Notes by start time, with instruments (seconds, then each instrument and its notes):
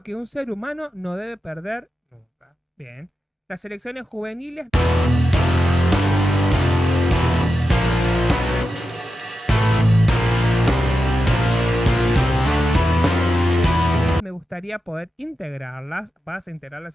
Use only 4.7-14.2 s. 4.73 picked electric bass E1, overdriven electric guitar E2 B2 E3, kick, crash
5.04 picked electric bass E1, overdriven electric guitar E2 B2, crash
5.33 picked electric bass F1, overdriven electric guitar F2 C3 F3, kick, crash
5.63 crash
5.92 picked electric bass G1, overdriven electric guitar G2 D3 G3, kick, snare, crash
6.22 crash
6.38 snare
6.52 picked electric bass F1, overdriven electric guitar F2 C3 F3, kick, crash
6.82 crash
7.11 picked electric bass E1, overdriven electric guitar E2 B2 E3, kick, crash
7.41 picked electric bass E1, overdriven electric guitar E2 B2, crash
7.71 picked electric bass A#1, overdriven electric guitar A#2 F3 A#3, kick, crash
8.01 crash
8.30 picked electric bass B1, overdriven electric guitar B2 F#3 B3, kick, snare, crash
8.60 crash
8.74 snare
8.89 crash
9.19 crash
9.49 picked electric bass A1, overdriven electric guitar A2 E3 A3, kick, crash
9.78 picked electric bass A1, overdriven electric guitar A2 E3, crash
10.08 picked electric bass A#1, overdriven electric guitar A#2 F3 A#3, kick, crash
10.38 crash
10.67 picked electric bass C2, overdriven electric guitar C3 G3 C4, kick, snare, crash
10.98 crash
11.26 picked electric bass A#1, overdriven electric guitar A#2 F3 A#3, kick, crash
11.57 crash
11.86 picked electric bass A#1, overdriven electric guitar A#2 F3 A#3, kick, crash
12.15 picked electric bass C2, overdriven electric guitar C3 G3 C4, kick, crash
12.45 picked electric bass D2, overdriven electric guitar D3 A3 D4, crash
12.75 picked electric bass E2, overdriven electric guitar E3 B3 E4, kick, crash
13.04 picked electric bass F2, overdriven electric guitar F3 C4 F4, snare, crash
13.34 crash
13.50 snare
13.64 picked electric bass E2, overdriven electric guitar E3 B3 E4, kick, crash
13.94 high tom
14.09 floor tom